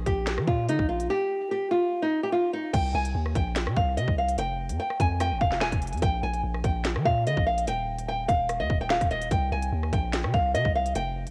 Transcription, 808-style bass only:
0.07 0.39 A#1 loud
0.38 0.47 F3 loud
0.48 0.70 A#2 loud
0.68 0.79 D3 medium
0.79 1.08 A#1 loud
2.74 2.94 C2 loud
2.94 3.14 C2 loud
3.15 3.35 D#2 loud
3.35 3.68 A#1 loud
3.67 3.76 C3 medium
3.77 3.98 C2 loud
3.97 4.07 C3 loud
4.08 4.37 C2 loud
4.38 4.71 F1 loud
4.70 4.79 F2 loud
5.00 5.33 F2 loud
5.31 5.40 G#1 loud
5.41 5.63 F1 loud
5.61 5.72 D#1 loud
5.72 5.94 F1 loud
5.93 6.02 F2 loud
6.02 6.22 A#1 loud
6.23 6.43 A#1 loud
6.44 6.63 A#1 loud
6.64 6.97 A#1 loud
6.96 7.05 F3 loud
7.05 7.27 A#2 loud
7.26 7.36 D3 loud
7.37 7.66 A#1 loud
7.67 8.26 D#1 loud
8.28 8.61 D#1 loud
8.60 8.69 D#2 loud
8.70 9.00 D#1 loud
9.01 9.30 D#1 loud
9.31 9.51 C2 loud
9.52 9.72 C2 loud
9.72 9.92 D#2 loud
9.93 10.26 A#1 loud
10.24 10.34 C3 loud
10.34 10.56 C2 loud
10.55 10.65 C3 loud
10.65 10.94 C2 loud
10.96 11.29 F1 loud
11.27 11.31 F2 loud

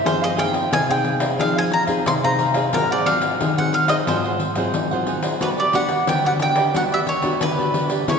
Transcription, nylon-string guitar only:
0.05 0.69 F3 medium
0.05 0.33 C4 medium
0.05 0.34 D#4 medium
0.05 0.34 G#4 medium
0.37 0.83 C4 medium
0.37 0.83 D#4 medium
0.37 0.83 G#4 medium
0.72 1.36 C3 medium
0.90 1.34 C4 medium
0.90 1.34 D#4 medium
0.90 1.35 G#4 medium
1.39 2.03 F3 medium
1.39 1.71 C4 medium
1.39 1.71 D#4 medium
1.39 1.71 G#4 medium
1.88 2.17 C4 medium
1.88 2.17 D#4 medium
1.88 2.17 G#4 medium
2.07 2.70 C3 medium
2.24 2.69 C4 medium
2.24 2.69 D#4 medium
2.24 2.69 G#4 medium
2.74 3.37 G#2 medium
2.74 2.93 F#3 medium
2.74 2.93 C4 medium
2.74 2.94 F4 medium
3.07 3.52 F#3 medium
3.07 3.52 C4 medium
3.07 3.52 F4 medium
3.41 4.04 D#3 medium
3.58 4.03 F#3 medium
3.58 4.03 C4 medium
4.08 4.71 G#2 medium
4.08 4.39 F#3 medium
4.08 4.39 C4 medium
4.08 4.40 F4 medium
4.57 4.85 F#3 medium
4.57 4.85 C4 medium
4.57 4.86 F4 medium
4.75 5.38 D#3 medium
4.93 5.37 F#3 medium
4.93 5.37 C4 medium
4.93 5.37 F4 medium
5.41 6.05 G3 medium
5.41 5.61 B3 soft
5.41 5.61 D4 medium
5.41 5.61 F#4 medium
5.74 6.19 B3 medium
5.74 6.19 D4 medium
5.74 6.20 F#4 medium
6.08 6.72 D3 medium
6.25 6.70 B3 medium
6.25 6.70 D4 medium
6.25 6.70 F#4 medium
6.74 7.38 G3 medium
6.74 7.06 B3 medium
6.74 7.07 D4 medium
6.74 7.07 F#4 medium
7.23 7.53 B3 medium
7.23 7.53 D4 medium
7.23 7.53 F#4 medium
7.42 8.06 D3 medium
7.58 8.04 B3 medium
7.58 8.04 D4 medium
7.58 8.04 F#4 medium
8.08 8.18 C#3 medium
8.08 8.18 B3 medium
8.08 8.18 E4 medium
8.08 8.18 G#4 medium

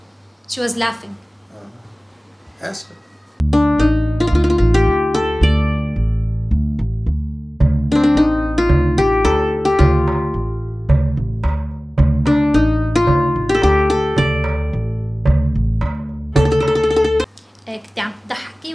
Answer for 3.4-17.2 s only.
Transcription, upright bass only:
3.40 3.74 D2 medium
3.78 4.28 A1 medium
4.32 4.57 D2 medium
4.60 4.85 A1 medium
4.87 5.38 D2 medium
5.41 5.92 D2 medium
5.96 6.47 A1 medium
6.51 6.76 D2 medium
6.79 7.04 A1 medium
7.06 7.57 D2 medium
7.61 8.11 D2 medium
8.15 8.66 A1 medium
8.69 8.95 D2 medium
8.97 9.23 A1 medium
9.24 9.75 D2 medium
9.80 10.30 D2 medium
10.34 10.85 A1 medium
10.89 11.14 D2 medium
11.17 11.42 A1 medium
11.44 11.95 D2 medium
11.99 12.49 D2 loud
12.54 13.04 A1 medium
13.08 13.33 D2 medium
13.36 13.61 A1 medium
13.63 14.14 D2 medium
14.18 14.69 D2 medium
14.73 15.23 A1 medium
15.27 15.52 D2 medium
15.55 15.80 A1 medium
15.82 16.32 D2 medium
16.37 17.24 D2 medium

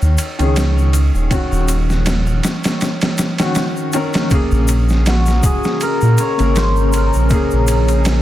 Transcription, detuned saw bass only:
0.02 0.17 D#2 medium
0.40 1.10 C#2 medium
1.15 1.29 D#1 medium
1.52 2.41 D#1 loud
4.52 5.40 A#1 loud
6.02 6.17 A#2 medium
6.40 7.11 G#1 medium
7.15 7.30 A#1 medium
7.53 8.21 A#1 medium

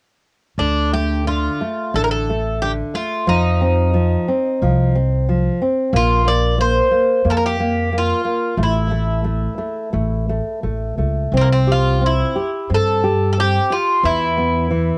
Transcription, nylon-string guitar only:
0.59 1.26 D3 soft
0.93 1.26 A3 soft
1.27 1.60 D3 soft
1.61 1.94 A3 soft
1.94 2.27 D3 soft
2.29 2.61 A3 soft
2.62 2.94 D3 soft
2.94 3.27 A3 soft
3.27 3.92 F3 medium
3.61 3.94 C4 soft
3.94 4.27 F3 soft
4.28 4.61 C4 soft
4.62 4.94 F3 soft
4.95 5.27 C4 medium
5.29 5.60 F3 soft
5.62 5.92 C4 soft
5.93 6.24 A#3 medium
6.25 6.57 A#3 medium
6.58 6.90 A#3 soft
6.91 7.24 A#3 soft
7.25 7.58 A#3 medium
7.60 7.92 A#3 soft
7.93 8.23 A#3 soft
8.25 8.57 A#3 soft
8.58 8.90 A3 medium
8.91 9.23 A3 soft
9.24 9.57 A3 soft
9.58 9.91 A3 soft
9.93 10.28 A3 medium
10.29 10.62 A3 soft
10.63 10.97 A3 soft
10.98 11.32 A3 soft
11.34 12.00 C4 medium
11.67 12.01 G4 soft
12.01 12.35 C4 soft
12.36 12.69 G4 soft
12.70 13.03 C4 soft
13.04 13.36 G4 soft
13.38 13.70 C4 soft
13.70 14.03 G4 soft
14.04 14.69 E3 medium
14.38 14.70 B3 soft
14.71 14.98 E3 soft

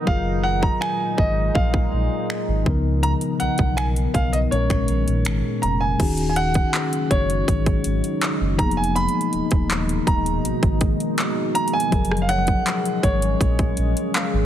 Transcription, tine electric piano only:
0.05 2.61 F#3 medium
0.05 2.62 F4 medium
0.05 2.63 G#4 medium
0.11 2.64 A#4 medium
2.65 4.47 C#3 medium
2.65 4.49 F3 medium
2.65 4.48 B3 medium
2.65 4.48 D#4 medium
2.70 4.50 A#4 medium
4.50 5.96 A#2 medium
4.50 5.97 G#3 medium
4.50 5.98 C#4 medium
4.55 5.99 A#4 medium
5.98 8.54 D#3 medium
5.98 8.55 C#4 medium
5.98 8.56 D#4 medium
5.98 8.56 F#4 medium
6.03 8.57 G#4 medium
8.57 11.50 F3 medium
8.57 11.51 B3 medium
8.57 11.52 D#4 medium
8.57 11.52 G#4 medium
8.62 11.53 A#3 medium
11.90 14.45 F3 medium
11.90 14.45 F#3 medium
11.90 14.45 G#4 medium
11.95 14.45 A#4 medium

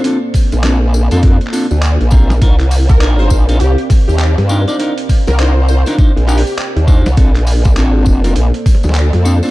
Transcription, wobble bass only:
0.53 1.09 A#1 loud
1.12 1.39 F2 loud
1.71 1.98 D2 loud
2.01 2.40 A#1 loud
2.42 3.29 C2 loud
3.31 3.59 A#1 loud
3.60 3.76 C2 loud
4.08 4.35 D#2 loud
4.38 4.65 G2 loud
5.27 5.84 C2 loud
6.16 6.43 A#1 loud
6.76 7.03 D#2 loud
7.06 7.16 C2 loud
7.17 7.79 A#1 medium
7.79 8.05 A1 medium
8.06 8.34 F1 loud
8.36 8.51 A#1 loud
8.84 9.11 D2 loud
9.14 9.41 F2 loud

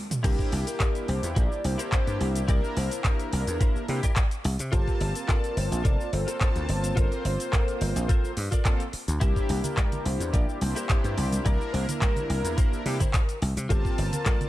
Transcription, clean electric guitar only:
0.10 muted clean electric guitar stroke soft
0.23 0.52 E4 loud
0.23 0.52 G4 loud
0.23 0.52 A#4 loud
0.23 0.52 C5 loud
0.79 1.08 E4 medium
0.79 1.08 G4 medium
0.79 1.08 A#4 medium
0.79 1.09 D5 loud
1.35 1.57 E4 medium
1.35 1.58 G4 medium
1.35 1.58 A#4 medium
1.35 1.58 C5 loud
1.78 1.99 E4 medium
1.78 2.00 G4 medium
1.78 2.00 A#4 medium
1.78 2.00 C5 loud
2.20 muted clean electric guitar stroke soft
2.48 2.76 E4 loud
2.48 2.77 G4 loud
2.48 2.77 A#4 loud
2.48 2.77 D5 loud
3.04 3.32 E4 medium
3.04 3.33 G4 medium
3.04 3.33 A#4 medium
3.04 3.33 C5 loud
3.60 3.82 E4 medium
3.60 3.82 G4 medium
3.60 3.82 A#4 medium
3.60 3.83 C5 loud
4.03 4.24 E4 medium
4.03 4.24 G4 medium
4.03 4.24 A#4 medium
4.03 4.25 D5 loud
4.44 muted clean electric guitar stroke soft
4.72 5.00 F4 loud
4.72 5.00 A4 loud
4.72 5.01 A#4 loud
4.72 5.01 C5 loud
5.28 5.56 F4 medium
5.28 5.57 A4 medium
5.28 5.57 A#4 medium
5.28 5.57 D5 loud
5.84 6.06 F4 medium
5.84 6.06 A4 medium
5.84 6.06 A#4 medium
5.84 6.07 C5 loud
6.27 6.48 F4 medium
6.27 6.48 A4 medium
6.27 6.48 A#4 medium
6.27 6.49 C5 loud
6.68 muted clean electric guitar stroke soft
6.96 7.24 F4 loud
6.96 7.25 A4 loud
6.96 7.25 A#4 loud
6.96 7.25 C5 loud
7.52 7.81 F4 medium
7.52 7.81 A4 medium
7.52 7.81 A#4 medium
7.52 7.81 C5 loud
8.08 8.30 F4 medium
8.08 8.30 A4 medium
8.08 8.31 A#4 medium
8.08 8.31 C5 loud
8.51 8.72 F4 medium
8.51 8.73 A4 medium
8.51 8.73 A#4 medium
8.51 8.73 D5 loud
8.92 muted clean electric guitar stroke soft
9.20 9.49 E4 loud
9.20 9.49 G4 loud
9.20 9.49 A#4 loud
9.20 9.50 C5 loud
9.76 10.05 E4 medium
9.76 10.05 G4 medium
9.76 10.06 A#4 medium
9.76 10.06 D5 loud
10.33 10.55 E4 medium
10.33 10.55 G4 medium
10.33 10.55 A#4 medium
10.33 10.55 D5 loud
10.75 10.97 E4 medium
10.75 10.97 G4 medium
10.75 10.97 A#4 medium
10.75 10.97 C5 medium
11.17 muted clean electric guitar stroke soft
11.45 11.73 E4 loud
11.45 11.74 G4 loud
11.45 11.74 A#4 loud
11.45 11.74 D5 loud
12.01 12.29 E4 medium
12.01 12.30 G4 medium
12.01 12.30 A#4 medium
12.01 12.30 C5 loud
12.57 12.79 E4 medium
12.57 12.79 G4 medium
12.57 12.79 A#4 medium
12.57 12.80 C5 loud
13.00 13.21 E4 medium
13.00 13.21 G4 medium
13.00 13.13 A#4 medium
13.00 13.22 C5 loud
13.14 13.40 A#4 medium
13.41 muted clean electric guitar stroke soft
13.69 13.98 F4 loud
13.69 13.98 A4 loud
13.69 13.98 A#4 loud
13.69 13.98 C5 loud
14.25 14.49 F4 medium
14.25 14.49 A4 medium
14.25 14.49 A#4 medium
14.25 14.49 D5 loud

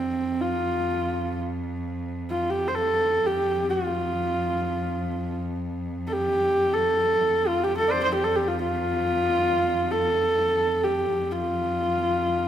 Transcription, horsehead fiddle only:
0.00 0.42 C4 medium
0.41 1.39 F4 medium
2.30 2.51 F4 medium
2.50 2.69 G4 medium
2.68 2.76 C5 medium
2.75 3.27 A4 medium
3.26 3.69 G4 medium
3.70 5.40 F4 medium
6.07 6.14 A4 medium
6.13 6.74 G4 medium
6.73 7.49 A4 medium
7.47 7.65 F4 medium
7.64 7.77 G4 medium
7.78 7.89 A4 medium
7.88 8.02 C5 medium
7.88 7.93 D5 medium
8.03 8.13 C5 medium
8.14 8.25 G4 medium
8.24 8.37 A4 medium
8.36 8.50 G4 medium
8.48 8.62 F4 medium
8.64 9.93 F4 medium
9.91 10.85 A4 medium
10.83 11.33 G4 medium
11.32 12.47 F4 medium

